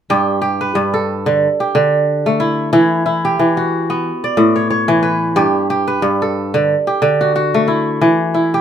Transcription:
0.10 G2 G4
0.42 G4
0.61 B4
0.75 G2
0.94 A4
1.26 D3
1.60 G4
1.75 D3
2.26 A3
2.40 E4
2.73 E3 E4
3.06 E4
3.25 G4
3.39 E3
3.57 F#4
3.90 B3
4.24 D5
4.37 A2
4.56 C#5
4.70 C#5
4.88 E3
5.03 B4
5.36 G2 G4
5.70 G4
5.87 B4
6.02 G2
6.22 A4
6.54 D3
6.87 G4
7.02 D3
7.21 F#4
7.36 F#4
7.54 A3
7.68 E4
8.01 E3
8.34 E4
8.54 G4

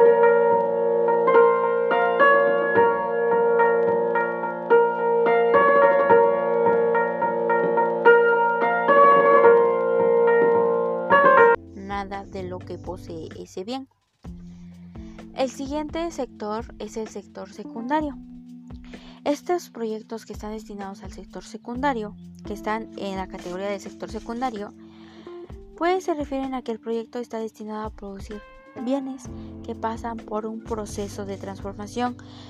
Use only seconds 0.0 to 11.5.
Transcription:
Already playing: A#2 F3 C#5 F5
0.05 A#4
0.23 tabla na
0.51 tabla tin, tabla ge
1.08 tabla tin
1.27 C5
1.34 A#4
1.63 tabla tin
1.91 F5, tabla na
2.20 C#5, tabla te
2.34 tabla te
2.47 tabla ke
2.62 tabla te
2.75 A#4, tabla tin, tabla ge
3.31 tabla tin, tabla ge
3.59 tabla na
3.87 tabla tin, tabla ge
4.15 tabla na
4.43 tabla tin
4.70 A#4
4.99 tabla tin
5.26 F5, tabla na
5.54 C#5, tabla tin, tabla ge
5.61 C#5
5.68 C#5
5.75 C#5
5.82 C#5, tabla na
5.91 C#5
5.99 C#5
6.10 A#2 F3 A#4, tabla tin, tabla ge
6.66 tabla tin, tabla ge
6.95 tabla na
7.22 tabla tin, tabla ge
7.50 tabla na
7.63 tabla ke
7.77 tabla tin
8.05 A#4, tabla na
8.33 tabla tin
8.61 F5, tabla na
8.88 C#5, tabla te
8.96 C#5
9.03 C#5, tabla te
9.12 C#5
9.16 C#5, tabla ke
9.25 C#5
9.31 C#5, tabla te
9.36 C5
9.43 A#4, tabla tin, tabla ge
9.99 tabla tin, tabla ge
10.27 tabla na
10.42 tabla ke
10.55 tabla tin, tabla ge
11.10 C#5, tabla tin, tabla ge
11.24 C5, tabla ke
11.37 A#4, tabla na, tabla ge

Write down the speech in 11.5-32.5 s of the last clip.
nada de lo que posee ese bien. El siguiente sector es el sector secundario. Estos proyectos que están destinados al sector secundario, que están en la categoría del sector secundario, pues se refieren a que el proyecto está destinado a producir bienes que pasan por un proceso de transformación